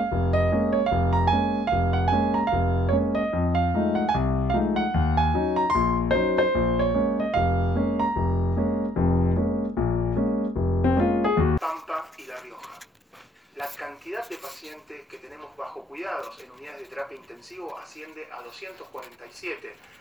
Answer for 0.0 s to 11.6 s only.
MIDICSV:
0, 0, Header, 1, 2, 480
1, 0, Start_track
1, 0, Key_signature, -5, "minor"
1, 0, Tempo, 402414
1, 113, Time_signature, 4, 2, 24, 8
1, 13808, End_track
2, 0, Start_track
2, 0, Title_t, "Grand piano"
2, 0, Program_c, 0, 0
2, 0, Note_on_c, 0, 77, 84
2, 139, Note_on_c, 0, 29, 64
2, 370, Note_off_c, 0, 77, 0
2, 398, Note_on_c, 0, 75, 90
2, 544, Note_off_c, 0, 29, 0
2, 620, Note_on_c, 0, 56, 48
2, 623, Note_on_c, 0, 58, 45
2, 623, Note_on_c, 0, 61, 52
2, 866, Note_on_c, 0, 73, 73
2, 911, Note_off_c, 0, 75, 0
2, 942, Note_off_c, 0, 56, 0
2, 944, Note_off_c, 0, 58, 0
2, 944, Note_off_c, 0, 61, 0
2, 1030, Note_on_c, 0, 77, 85
2, 1056, Note_off_c, 0, 73, 0
2, 1091, Note_on_c, 0, 29, 65
2, 1344, Note_on_c, 0, 82, 81
2, 1382, Note_off_c, 0, 77, 0
2, 1500, Note_off_c, 0, 29, 0
2, 1517, Note_off_c, 0, 82, 0
2, 1520, Note_on_c, 0, 80, 85
2, 1569, Note_on_c, 0, 56, 44
2, 1582, Note_on_c, 0, 61, 52
2, 1584, Note_on_c, 0, 58, 40
2, 1898, Note_off_c, 0, 56, 0
2, 1904, Note_off_c, 0, 61, 0
2, 1905, Note_off_c, 0, 58, 0
2, 1996, Note_on_c, 0, 77, 89
2, 2033, Note_off_c, 0, 80, 0
2, 2053, Note_on_c, 0, 29, 63
2, 2305, Note_on_c, 0, 78, 73
2, 2345, Note_off_c, 0, 77, 0
2, 2462, Note_off_c, 0, 29, 0
2, 2478, Note_on_c, 0, 80, 81
2, 2497, Note_off_c, 0, 78, 0
2, 2530, Note_on_c, 0, 56, 49
2, 2538, Note_on_c, 0, 58, 42
2, 2539, Note_on_c, 0, 61, 55
2, 2792, Note_on_c, 0, 82, 70
2, 2826, Note_off_c, 0, 80, 0
2, 2858, Note_off_c, 0, 56, 0
2, 2863, Note_off_c, 0, 58, 0
2, 2863, Note_off_c, 0, 61, 0
2, 2947, Note_on_c, 0, 77, 82
2, 2981, Note_off_c, 0, 82, 0
2, 3009, Note_on_c, 0, 29, 60
2, 3420, Note_off_c, 0, 29, 0
2, 3442, Note_on_c, 0, 73, 74
2, 3468, Note_off_c, 0, 77, 0
2, 3484, Note_on_c, 0, 56, 46
2, 3486, Note_on_c, 0, 58, 40
2, 3497, Note_on_c, 0, 61, 49
2, 3518, Note_off_c, 0, 73, 0
2, 3753, Note_on_c, 0, 75, 79
2, 3816, Note_off_c, 0, 56, 0
2, 3817, Note_off_c, 0, 58, 0
2, 3822, Note_off_c, 0, 61, 0
2, 3972, Note_on_c, 0, 41, 61
2, 4220, Note_off_c, 0, 75, 0
2, 4231, Note_on_c, 0, 77, 78
2, 4382, Note_off_c, 0, 41, 0
2, 4458, Note_on_c, 0, 53, 46
2, 4460, Note_on_c, 0, 56, 41
2, 4463, Note_on_c, 0, 57, 44
2, 4469, Note_on_c, 0, 63, 52
2, 4699, Note_off_c, 0, 77, 0
2, 4712, Note_on_c, 0, 78, 70
2, 4783, Note_off_c, 0, 53, 0
2, 4784, Note_off_c, 0, 56, 0
2, 4785, Note_off_c, 0, 57, 0
2, 4788, Note_off_c, 0, 63, 0
2, 4874, Note_on_c, 0, 80, 85
2, 4901, Note_off_c, 0, 78, 0
2, 4941, Note_on_c, 0, 36, 61
2, 4950, Note_off_c, 0, 80, 0
2, 5347, Note_off_c, 0, 36, 0
2, 5364, Note_on_c, 0, 77, 79
2, 5399, Note_on_c, 0, 53, 49
2, 5408, Note_on_c, 0, 56, 42
2, 5413, Note_on_c, 0, 57, 43
2, 5417, Note_on_c, 0, 63, 52
2, 5440, Note_off_c, 0, 77, 0
2, 5680, Note_on_c, 0, 78, 85
2, 5733, Note_off_c, 0, 53, 0
2, 5738, Note_off_c, 0, 56, 0
2, 5741, Note_off_c, 0, 57, 0
2, 5743, Note_off_c, 0, 63, 0
2, 5892, Note_on_c, 0, 39, 63
2, 6170, Note_on_c, 0, 80, 86
2, 6193, Note_off_c, 0, 78, 0
2, 6302, Note_off_c, 0, 39, 0
2, 6368, Note_on_c, 0, 54, 48
2, 6378, Note_on_c, 0, 63, 55
2, 6379, Note_on_c, 0, 61, 46
2, 6636, Note_on_c, 0, 82, 79
2, 6678, Note_off_c, 0, 80, 0
2, 6698, Note_off_c, 0, 54, 0
2, 6703, Note_off_c, 0, 63, 0
2, 6704, Note_off_c, 0, 61, 0
2, 6796, Note_on_c, 0, 84, 94
2, 6805, Note_off_c, 0, 82, 0
2, 6856, Note_on_c, 0, 34, 64
2, 7112, Note_off_c, 0, 84, 0
2, 7264, Note_off_c, 0, 34, 0
2, 7285, Note_on_c, 0, 72, 79
2, 7331, Note_on_c, 0, 54, 47
2, 7336, Note_on_c, 0, 61, 43
2, 7337, Note_on_c, 0, 63, 55
2, 7597, Note_off_c, 0, 72, 0
2, 7615, Note_on_c, 0, 72, 83
2, 7660, Note_off_c, 0, 54, 0
2, 7662, Note_off_c, 0, 61, 0
2, 7663, Note_off_c, 0, 63, 0
2, 7808, Note_on_c, 0, 34, 61
2, 8104, Note_on_c, 0, 73, 83
2, 8120, Note_off_c, 0, 72, 0
2, 8220, Note_off_c, 0, 34, 0
2, 8279, Note_on_c, 0, 56, 48
2, 8282, Note_on_c, 0, 58, 41
2, 8293, Note_on_c, 0, 61, 53
2, 8556, Note_off_c, 0, 73, 0
2, 8584, Note_on_c, 0, 75, 73
2, 8613, Note_off_c, 0, 56, 0
2, 8615, Note_off_c, 0, 58, 0
2, 8620, Note_off_c, 0, 61, 0
2, 8750, Note_on_c, 0, 77, 90
2, 8756, Note_off_c, 0, 75, 0
2, 8781, Note_on_c, 0, 29, 62
2, 9186, Note_off_c, 0, 29, 0
2, 9248, Note_on_c, 0, 56, 47
2, 9249, Note_on_c, 0, 58, 44
2, 9262, Note_on_c, 0, 61, 55
2, 9536, Note_on_c, 0, 82, 79
2, 9577, Note_off_c, 0, 77, 0
2, 9578, Note_off_c, 0, 56, 0
2, 9578, Note_off_c, 0, 58, 0
2, 9584, Note_off_c, 0, 61, 0
2, 9733, Note_on_c, 0, 29, 62
2, 10142, Note_off_c, 0, 29, 0
2, 10217, Note_on_c, 0, 58, 43
2, 10221, Note_on_c, 0, 56, 47
2, 10231, Note_on_c, 0, 61, 54
2, 10542, Note_off_c, 0, 58, 0
2, 10544, Note_off_c, 0, 56, 0
2, 10549, Note_off_c, 0, 61, 0
2, 10689, Note_on_c, 0, 41, 63
2, 10690, Note_on_c, 0, 29, 61
2, 11099, Note_off_c, 0, 41, 0
2, 11099, Note_off_c, 0, 82, 0
2, 11100, Note_off_c, 0, 29, 0
2, 11165, Note_on_c, 0, 56, 45
2, 11175, Note_on_c, 0, 58, 40
2, 11175, Note_on_c, 0, 61, 50
2, 11495, Note_off_c, 0, 56, 0
2, 11500, Note_off_c, 0, 58, 0
2, 11501, Note_off_c, 0, 61, 0
2, 11651, Note_on_c, 0, 34, 63
2, 11652, Note_on_c, 0, 46, 61
2, 12060, Note_off_c, 0, 34, 0
2, 12060, Note_off_c, 0, 46, 0
2, 12114, Note_on_c, 0, 56, 48
2, 12123, Note_on_c, 0, 58, 42
2, 12126, Note_on_c, 0, 61, 54
2, 12449, Note_off_c, 0, 56, 0
2, 12453, Note_off_c, 0, 58, 0
2, 12455, Note_off_c, 0, 61, 0
2, 12591, Note_on_c, 0, 29, 61
2, 12933, Note_on_c, 0, 60, 73
2, 13008, Note_off_c, 0, 29, 0
2, 13078, Note_on_c, 0, 56, 46
2, 13079, Note_off_c, 0, 60, 0
2, 13081, Note_on_c, 0, 58, 44
2, 13084, Note_on_c, 0, 61, 52
2, 13116, Note_on_c, 0, 65, 77
2, 13404, Note_off_c, 0, 65, 0
2, 13410, Note_off_c, 0, 56, 0
2, 13411, Note_on_c, 0, 68, 86
2, 13412, Note_off_c, 0, 58, 0
2, 13413, Note_off_c, 0, 61, 0
2, 13558, Note_off_c, 0, 68, 0
2, 13561, Note_on_c, 0, 39, 67
2, 13594, Note_on_c, 0, 66, 66
2, 13808, Note_off_c, 0, 39, 0
2, 13808, Note_off_c, 0, 66, 0
2, 13808, End_track
0, 0, End_of_file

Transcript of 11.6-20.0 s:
Pampa y La Rioja. La cantidad de pacientes que tenemos bajo cuidados en unidades de terapia intensivo asciende a 247